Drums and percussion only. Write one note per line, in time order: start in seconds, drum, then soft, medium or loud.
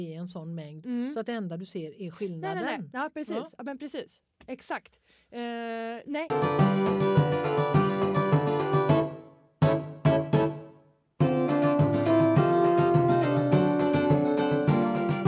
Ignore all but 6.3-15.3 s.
6.42 pandeiro medium
6.59 pandeiro medium
6.74 pandeiro soft
6.86 pandeiro medium
7.00 pandeiro medium
7.17 pandeiro medium
7.32 pandeiro soft
7.44 pandeiro medium
7.58 pandeiro medium
7.74 pandeiro medium
7.89 pandeiro soft
8.02 pandeiro medium
8.16 pandeiro medium
8.32 pandeiro medium
8.48 pandeiro soft
8.60 pandeiro medium
8.73 pandeiro medium
8.89 pandeiro medium
9.62 pandeiro loud
10.05 pandeiro medium
10.33 pandeiro medium
11.20 pandeiro medium
11.37 pandeiro soft
11.49 pandeiro medium
11.63 pandeiro soft
11.79 pandeiro medium
11.94 pandeiro soft
12.07 pandeiro medium
12.20 pandeiro medium
12.36 pandeiro medium
12.52 pandeiro soft
12.64 pandeiro medium
12.78 pandeiro medium
12.94 pandeiro medium
13.10 pandeiro soft
13.23 pandeiro medium
13.37 pandeiro medium
13.52 pandeiro medium
13.67 pandeiro soft
13.79 pandeiro medium
13.94 pandeiro medium
14.10 pandeiro medium
14.24 pandeiro soft
14.38 pandeiro medium
14.51 pandeiro medium
14.67 pandeiro medium
14.83 pandeiro soft
14.95 pandeiro medium
15.09 pandeiro medium